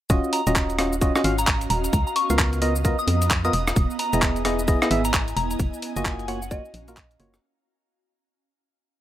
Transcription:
0.10 D#1 C#4 F4 F#4 D#5, kick, closed hi-hat, shaker
0.14 F#4
0.24 D#5, shaker
0.30 F5 A#5, open hi-hat
0.47 D#1 C#4 F4 F#4 D#5, closed hi-hat, shaker
0.56 kick, clap, shaker
0.70 closed hi-hat, shaker
0.79 C#4 F4 F#4 D#5, cross-stick, open hi-hat
0.93 shaker
1.01 C#4 F4 F#4 D#5, kick, closed hi-hat, shaker
1.16 C#4 F4 F#4 D#5, cross-stick, shaker
1.24 G#1 C#4 F4 F#4 F5, open hi-hat
1.38 A#5, closed hi-hat, shaker
1.47 A#5, kick, clap, shaker
1.61 closed hi-hat, shaker
1.70 D#1 A#5, open hi-hat
1.84 A#5, closed hi-hat, shaker
1.93 C#2 B3 A#5, kick, closed hi-hat, shaker
2.07 A#5, shaker
2.16 C#6, open hi-hat
2.30 C#2 B3 F4 A#4 F5, closed hi-hat, shaker
2.39 kick, clap, shaker
2.53 closed hi-hat, shaker
2.58 B3 F4 A#4 D#5 A#5, open hi-hat
2.76 shaker
2.85 B3 F4 A#4 D#5, kick, closed hi-hat, shaker
2.99 D#6, shaker
3.07 F2, open hi-hat
3.22 closed hi-hat, shaker
3.30 kick, clap, shaker
3.45 B3 F4 A#4 D#5 D#6, closed hi-hat, shaker
3.53 E1 D#6, open hi-hat
3.68 E4, cross-stick, closed hi-hat, shaker
3.76 E1, kick, closed hi-hat, shaker
3.90 shaker
3.99 A#5, open hi-hat
4.13 E1 B3 E4 G#4 D#5, closed hi-hat, shaker
4.21 G#5, kick, clap, shaker
4.36 closed hi-hat, shaker
4.45 B3 E4 G#4 D#5, cross-stick, open hi-hat
4.59 shaker
4.68 B3 E4 G#4 D#5, kick, closed hi-hat, shaker
4.82 B3 E4 G#4 D#5, cross-stick, shaker
4.91 G#1 B3 E4 G#4 E5, open hi-hat
5.05 A#5, closed hi-hat, shaker
5.14 kick, clap, shaker
5.28 closed hi-hat, shaker
5.36 E1 A#5, open hi-hat
5.51 A#5, closed hi-hat, shaker
5.59 F#1 C#4, kick, closed hi-hat, shaker
5.74 shaker
5.82 open hi-hat
5.92 F#4
5.96 F#1 A#3 F4 F#4 D#5 F5 G#5, closed hi-hat, shaker
6.05 kick, clap, shaker
6.19 closed hi-hat, shaker
6.28 A#3 F4 F#4 C#5 F#5, open hi-hat
6.42 F#5, shaker
6.51 A#3 F4 F#4 C#5 D#5, kick, closed hi-hat, shaker
6.65 shaker
6.74 A#1, open hi-hat
6.88 A#3 F4 F#4 A#4, closed hi-hat, shaker
6.97 kick, clap, shaker
7.11 closed hi-hat, shaker
7.20 F#1 A#3 F4 F#4 C#5, open hi-hat
7.34 cross-stick, closed hi-hat, shaker

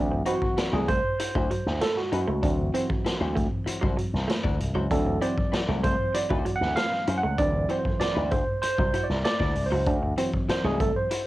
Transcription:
Already playing: D2 E3 F#3 C4
0.12 muted clean electric guitar stroke
0.26 C4 E4 F#4 C5, closed hi-hat
0.42 muted slap bass stroke, kick
0.57 E4 F#4 D5, muted slap bass stroke, muted clean electric guitar stroke, snare, closed hi-hat
0.73 C2 A3 E4 F#4 G#4 D5
0.88 A3 C5, kick, closed hi-hat
1.19 E4 F#4 C5, muted clean electric guitar stroke, closed hi-hat
1.35 D2 F#3 E4 F#4 C5, kick
1.50 F#3, closed hi-hat
1.66 D2, snare
1.81 A3 A4, snare, closed hi-hat
1.97 F#4, snare
2.12 F#2 E4 F#4 C5, muted clean electric guitar stroke, closed hi-hat
2.27 C#2 A3
2.43 D2 E3 F#3 C4 D4, kick, closed hi-hat
2.74 C4 E4 F#4 C5, closed hi-hat
2.90 muted clean electric guitar stroke, muted slap bass stroke, kick
3.05 E4 F#4 C5, muted slap bass stroke, snare, closed hi-hat
3.20 D2 E4 F#4 C5
3.35 A3, kick, closed hi-hat
3.66 E4 F#4 C5, muted clean electric guitar stroke, muted slap bass stroke, closed hi-hat
3.81 C2 F#3 E4 F#4 C5, kick
3.97 F#3, closed hi-hat
4.13 C2, snare
4.28 A3, snare, closed hi-hat
4.43 D2 E4 F#4 D5, muted clean electric guitar stroke, kick
4.60 C2, closed hi-hat
4.75 C#2 F#3 E4 F#4 C5
4.90 D2 E3 F#3 C4 D4 A4, kick, closed hi-hat
5.06 muted clean electric guitar stroke
5.21 C4 E4 F#4 C5 D5, closed hi-hat
5.37 muted slap bass stroke, kick
5.52 E4 F#4 D5, muted slap bass stroke, muted clean electric guitar stroke, snare, closed hi-hat
5.68 C2 A3 E4 F#4 D5
5.83 A3 C5, kick, closed hi-hat
6.14 E4 F#4 C5 D5, muted clean electric guitar stroke, closed hi-hat
6.30 D2 F#3 E4 F#4 C5, kick
6.45 F#3, closed hi-hat
6.56 F#5
6.61 D2, snare
6.76 A3 F5, snare, closed hi-hat
6.92 snare
7.07 F#2 E4 F#4 C5, muted clean electric guitar stroke, closed hi-hat
7.18 F#5
7.23 C#2 A3
7.38 D2 E3 F#3 C4 D4 D5, kick, closed hi-hat
7.69 C4 E4 F#4 C5, closed hi-hat
7.79 C5
7.85 muted slap bass stroke, muted clean electric guitar stroke, kick
8.00 E4 F#4 C5 D5, muted slap bass stroke, snare, closed hi-hat
8.15 D2 E4 F#4 C5
8.31 A3 C5, kick, closed hi-hat
8.62 C5, muted clean electric guitar stroke, muted slap bass stroke, closed hi-hat
8.78 C2 F#3, kick
8.94 F#3 E4 F#4 C5, closed hi-hat
9.04 D5
9.09 C2, snare
9.24 A3 D5, snare, closed hi-hat
9.40 D2 E4 F#4 D5, muted clean electric guitar stroke, kick, snare
9.55 C2, open hi-hat
9.66 C5
9.71 C#2 F#3 E4 F#4 C5
9.86 D2 D4, kick, closed hi-hat
10.03 muted clean electric guitar stroke
10.17 E3 F#3 C4 E4 F#4 C5, closed hi-hat
10.33 muted slap bass stroke, kick
10.48 E4 F#4 C5 D5, muted slap bass stroke, muted clean electric guitar stroke, snare, closed hi-hat
10.64 C2 A3 E4 F#4 G#4 D5
10.80 A3 A4, kick, closed hi-hat
10.96 C5
11.11 E4 F#4 C5, muted clean electric guitar stroke, closed hi-hat

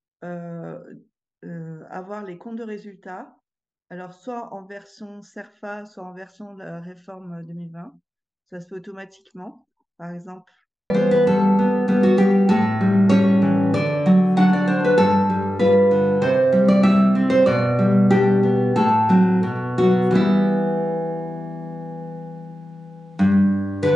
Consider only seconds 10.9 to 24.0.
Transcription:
Already playing: E3 G3
10.94 B3 C5
11.11 B4
11.27 G3 A4
11.59 B3
11.88 G3 B3
12.03 F#4
12.17 G3 G4
12.49 A2 A4
12.81 G3
13.09 G3 C#4 C#5
13.42 E3
13.74 D3 D5
14.06 F#3
14.37 F#3 D4 F#5
14.53 D5
14.67 D4 C5
14.84 B4
14.98 G2 A4
15.30 G3
15.59 G3 F4 B4
15.91 D3
16.22 C3 C5
16.52 G3
16.68 D5
16.83 G3 E4 E5
17.15 C4
17.30 C5
17.46 B2 D5
17.79 G3
18.10 G3 D4 G4
18.43 B3
18.76 A2 A4
19.09 F#3 C4
19.43 B2
19.78 F#3 B3 F#4
20.11 E3 G3 B3
20.15 E4
23.19 G2
23.83 D3 B4

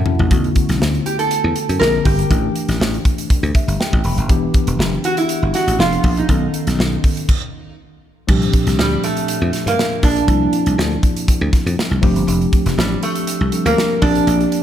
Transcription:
Already playing: E3 A3 C#4 F#4 A4 E5 F#5 A5 B5
0.06 C#4 E4, floor tom
0.19 A1, floor tom
0.30 B1 D3 A3 B3 F#4, kick, closed hi-hat
0.44 closed hi-hat
0.56 kick, closed hi-hat
0.69 B1, snare, closed hi-hat
0.81 D2, snare
0.95 closed hi-hat
1.06 G4, closed hi-hat
1.19 A4, closed hi-hat
1.31 closed hi-hat
1.44 E2
1.56 closed hi-hat
1.69 F#2, closed hi-hat
1.79 A#1 D3 A#3 C4 G#4 A#4, snare
2.05 G1 G4, kick, open hi-hat
2.19 closed hi-hat
2.29 A1 E3 A3 D4 G4, kick, closed hi-hat
2.56 closed hi-hat
2.68 A1, snare, closed hi-hat
2.80 A1, snare
2.94 closed hi-hat
3.05 kick, closed hi-hat
3.18 closed hi-hat
3.30 kick, closed hi-hat
3.43 D2, closed hi-hat
3.55 E5, kick, closed hi-hat
3.68 G1, closed hi-hat
3.80 G5, snare
3.93 A1, kick
4.04 E1 B5, open hi-hat
4.18 F#1, closed hi-hat
4.29 E1 E3 B3 D4 G4, kick, closed hi-hat
4.54 kick, closed hi-hat
4.67 E1, closed hi-hat
4.79 F#1, snare
5.04 F#4, closed hi-hat
5.17 E4, closed hi-hat
5.29 closed hi-hat
5.42 G1
5.54 F#4, snare, closed hi-hat
5.67 A1, closed hi-hat
5.79 F1 F3 B3 D4 F4 G#4, snare
5.93 closed hi-hat
6.03 A#1, kick, open hi-hat
6.17 D#4, closed hi-hat
6.29 B1 D#3 B3 C#4 A4, kick, closed hi-hat
6.54 closed hi-hat
6.67 B1, snare, closed hi-hat
6.78 B1, snare
7.04 kick, open hi-hat
7.17 closed hi-hat
7.29 kick, crash
8.28 C2 A#2 F3 C4 D4 G4, kick, crash
8.42 closed hi-hat
8.53 kick, closed hi-hat
8.67 C2, snare, closed hi-hat
8.78 D2 G3, snare
9.04 A3, closed hi-hat
9.17 closed hi-hat
9.28 closed hi-hat
9.42 F2
9.53 snare, closed hi-hat
9.66 G2 A#3, closed hi-hat
9.79 snare
10.03 A#1 D4, kick, open hi-hat
10.16 closed hi-hat
10.27 C2 F3 A#3 C4 D4 E4, kick, closed hi-hat
10.53 closed hi-hat
10.66 C2, closed hi-hat
10.78 D2, snare
11.03 kick, closed hi-hat
11.16 closed hi-hat
11.28 kick, closed hi-hat
11.41 D2
11.53 kick, snare, closed hi-hat
11.66 F2, closed hi-hat
11.79 snare
11.91 C2
12.02 F1 F3 A3 C4 D4 G4, kick, open hi-hat
12.16 G1, closed hi-hat
12.27 F1, closed hi-hat
12.41 closed hi-hat
12.53 kick, closed hi-hat
12.66 F1, snare, closed hi-hat
12.77 A1 G3, snare
13.03 A3, closed hi-hat
13.15 closed hi-hat
13.27 closed hi-hat
13.41 C2
13.52 F3 G3 C4 D4 A4, closed hi-hat
13.65 D2 A#3, closed hi-hat
13.78 snare
14.02 A#1 F3 A#3 C4 D4 G4, kick, open hi-hat
14.15 closed hi-hat
14.27 A#1, closed hi-hat
14.40 closed hi-hat
14.52 closed hi-hat

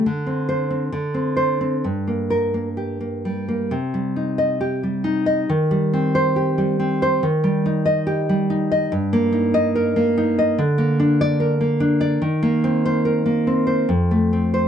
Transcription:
0.06 D3
0.27 C4
0.49 C5
0.70 C4
0.92 D3
1.14 C4
1.37 C5
1.61 C4
1.84 G2
2.07 A#3
2.30 A#4
2.54 A#3
2.77 G4
3.01 A#3
3.25 G3
3.48 A#3
3.71 C3
3.94 G3
4.16 D#4
4.38 D#5
4.61 G4
4.83 G3
5.04 D#4
5.26 D#5
5.49 D#3
5.71 G3
5.93 C4
6.15 C5
6.36 G4
6.58 G3
6.80 C4
7.02 C5
7.23 D#3
7.44 G3
7.66 D#4
7.86 D#5
8.07 G4
8.29 G3
8.50 D#4
8.72 D#5
8.92 G2
9.13 A#3
9.32 D#4
9.54 D#5
9.76 A#4
9.96 A#3
10.18 D#4
10.39 D#5
10.58 D3
10.78 A#3
11.00 D4
11.21 D5
11.40 A#4
11.61 A#3
11.80 D4
12.01 D5
12.22 D#3
12.43 A#3
12.64 C4
12.86 C5
13.05 A#4
13.26 A#3
13.47 C4
13.67 C5
13.89 F2
14.11 A3
14.33 C4
14.54 C5

